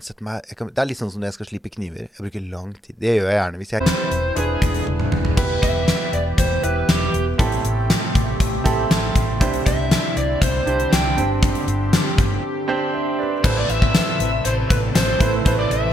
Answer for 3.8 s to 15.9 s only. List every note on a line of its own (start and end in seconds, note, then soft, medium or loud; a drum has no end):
3.80 4.35 C3 medium
3.80 4.36 E3 medium
3.80 4.35 C4 medium
3.80 4.38 C4 medium
3.80 4.36 E4 medium
3.80 5.35 E4 medium
3.80 4.39 G4 medium
3.80 4.37 B4 medium
3.80 4.37 B5 medium
3.86 4.33 C5 medium
3.86 snare loud
3.86 closed hi-hat medium
4.11 4.30 E1 medium
4.11 closed hi-hat medium
4.35 4.55 E1 loud
4.35 5.36 D3 medium
4.35 5.08 E3 medium
4.35 5.36 G#3 medium
4.35 5.22 D4 medium
4.35 5.23 E4 medium
4.35 5.23 G#4 medium
4.35 4.84 G#4 medium
4.35 5.23 B4 medium
4.35 closed hi-hat loud
4.62 4.80 E1 medium
4.62 kick medium
4.62 closed hi-hat medium
4.74 closed hi-hat soft
4.87 5.05 E1 medium
4.87 high tom medium
5.00 mid tom medium
5.12 5.31 E1 medium
5.12 mid tom medium
5.25 floor tom medium
5.37 5.56 E1 loud
5.37 7.37 E3 medium
5.37 6.09 E3 medium
5.37 6.23 B3 medium
5.37 7.37 B3 medium
5.37 6.24 E4 medium
5.37 7.37 G4 medium
5.37 6.24 G4 medium
5.37 6.24 B4 medium
5.37 kick loud
5.37 crash medium
5.63 5.90 E1 medium
5.63 6.15 E5 loud
5.63 kick medium
5.63 closed hi-hat medium
5.88 snare loud
5.88 closed hi-hat medium
6.13 6.31 E1 medium
6.13 6.21 D5 medium
6.13 closed hi-hat medium
6.38 6.56 E1 medium
6.38 6.64 C5 medium
6.38 kick medium
6.38 closed hi-hat medium
6.62 6.82 E1 medium
6.62 7.28 B3 medium
6.62 7.28 E4 medium
6.62 7.28 G4 medium
6.62 7.28 B4 medium
6.62 6.87 B4 medium
6.62 closed hi-hat medium
6.89 7.07 E1 medium
6.89 7.24 G4 medium
6.89 snare loud
6.89 closed hi-hat medium
7.14 7.32 E1 medium
7.14 closed hi-hat medium
7.38 7.57 A1 loud
7.38 8.11 A2 medium
7.38 9.39 C3 medium
7.38 9.39 A3 medium
7.38 8.25 C4 medium
7.38 8.25 E4 medium
7.38 8.25 G4 medium
7.38 9.39 G4 medium
7.38 8.26 A4 medium
7.38 kick loud
7.38 closed hi-hat medium
7.52 closed hi-hat soft
7.64 7.91 A1 loud
7.64 closed hi-hat medium
7.90 snare loud
7.90 closed hi-hat medium
8.15 8.33 A1 medium
8.15 kick medium
8.15 closed hi-hat medium
8.40 8.58 A1 loud
8.40 kick medium
8.40 closed hi-hat medium
8.64 8.84 A1 medium
8.64 9.30 C4 medium
8.64 9.30 E4 medium
8.64 9.30 G4 medium
8.64 9.30 A4 loud
8.64 kick medium
8.64 closed hi-hat medium
8.90 9.09 A1 loud
8.90 snare loud
8.90 closed hi-hat medium
9.16 9.41 A1 loud
9.16 kick medium
9.16 closed hi-hat medium
9.40 9.59 C2 loud
9.40 10.12 C3 medium
9.40 13.40 D3 medium
9.40 13.40 C4 medium
9.40 10.27 D4 medium
9.40 11.15 E4 medium
9.40 10.27 E4 medium
9.40 10.27 G4 medium
9.40 10.27 C5 medium
9.40 kick loud
9.40 closed hi-hat medium
9.53 closed hi-hat medium
9.66 9.94 C2 loud
9.66 10.18 E5 medium
9.66 kick medium
9.66 closed hi-hat medium
9.91 snare loud
9.91 closed hi-hat medium
10.17 10.35 C2 medium
10.17 10.40 D5 medium
10.17 closed hi-hat medium
10.42 10.60 C2 medium
10.42 10.94 C5 medium
10.42 kick medium
10.42 closed hi-hat loud
10.66 10.85 C2 loud
10.66 11.16 D4 medium
10.66 11.17 E4 medium
10.66 11.16 G4 medium
10.66 11.16 C5 medium
10.66 closed hi-hat medium
10.80 closed hi-hat soft
10.92 11.19 C2 loud
10.92 11.27 G5 medium
10.92 snare loud
10.92 closed hi-hat loud
11.17 11.53 G1 loud
11.17 11.89 G2 medium
11.17 12.03 C4 medium
11.17 12.04 D4 medium
11.17 13.42 G4 medium
11.17 12.04 G4 medium
11.17 12.04 C5 medium
11.17 closed hi-hat medium
11.43 kick loud
11.43 closed hi-hat medium
11.55 closed hi-hat medium
11.68 11.95 G1 loud
11.68 closed hi-hat medium
11.93 snare loud
11.93 closed hi-hat medium
12.18 12.37 G1 medium
12.18 kick medium
12.18 closed hi-hat medium
12.68 13.33 C4 medium
12.68 13.33 D4 medium
12.68 13.33 G4 medium
12.68 12.93 C5 loud
12.94 13.18 C5 medium
12.94 13.18 E5 medium
13.19 13.43 B4 medium
13.19 13.67 D5 medium
13.43 13.62 A1 loud
13.43 14.43 A2 medium
13.43 14.16 A2 medium
13.43 15.92 C3 medium
13.43 14.45 E3 medium
13.43 14.45 A3 loud
13.43 14.30 C4 medium
13.43 15.92 C4 medium
13.43 14.31 E4 medium
13.43 14.31 A4 medium
13.43 15.92 A4 medium
13.43 14.31 B4 medium
13.43 13.58 C5 loud
13.43 13.56 C6 medium
13.43 kick loud
13.43 crash medium
13.57 13.70 D5 medium
13.57 13.68 D6 medium
13.69 13.97 A1 loud
13.69 14.47 E5 loud
13.69 14.45 E6 loud
13.69 closed hi-hat medium
13.82 13.93 E3 medium
13.82 13.93 C4 medium
13.82 13.93 B4 medium
13.82 kick medium
13.94 snare loud
13.94 closed hi-hat medium
13.94 tambourine medium
14.20 14.38 A1 medium
14.20 14.31 E3 loud
14.20 14.31 C4 loud
14.20 14.31 B4 loud
14.20 closed hi-hat medium
14.44 14.63 A1 loud
14.44 14.93 A2 medium
14.44 14.95 E3 medium
14.44 14.95 A3 medium
14.44 14.52 C5 loud
14.44 14.57 C6 medium
14.44 closed hi-hat loud
14.70 14.89 A1 loud
14.70 14.77 B4 medium
14.70 14.82 B5 medium
14.70 kick medium
14.70 closed hi-hat medium
14.95 15.14 A1 medium
14.95 15.44 A2 medium
14.95 15.46 E3 medium
14.95 15.46 A3 medium
14.95 15.31 C5 medium
14.95 15.31 C6 medium
14.95 snare loud
14.95 closed hi-hat loud
14.95 tambourine medium
15.20 15.39 A1 loud
15.20 15.42 A3 loud
15.20 15.42 C4 medium
15.20 15.42 E4 medium
15.20 15.42 E4 loud
15.20 15.42 A4 medium
15.20 15.42 B4 medium
15.20 15.42 C5 loud
15.20 kick loud
15.20 closed hi-hat medium
15.45 15.64 A1 loud
15.45 15.92 A2 medium
15.45 15.92 E3 medium
15.45 15.92 A3 medium
15.45 15.92 C4 medium
15.45 15.92 E4 medium
15.45 15.92 A4 medium
15.45 15.92 B4 medium
15.45 15.51 C5 loud
15.45 15.52 C6 medium
15.45 kick loud
15.45 closed hi-hat medium
15.59 15.72 D5 medium
15.59 15.71 D6 medium
15.71 15.92 A1 loud
15.71 15.92 E5 loud
15.71 15.92 E6 loud
15.71 closed hi-hat medium
15.84 15.92 E3 medium
15.84 15.92 C4 medium
15.84 15.92 B4 medium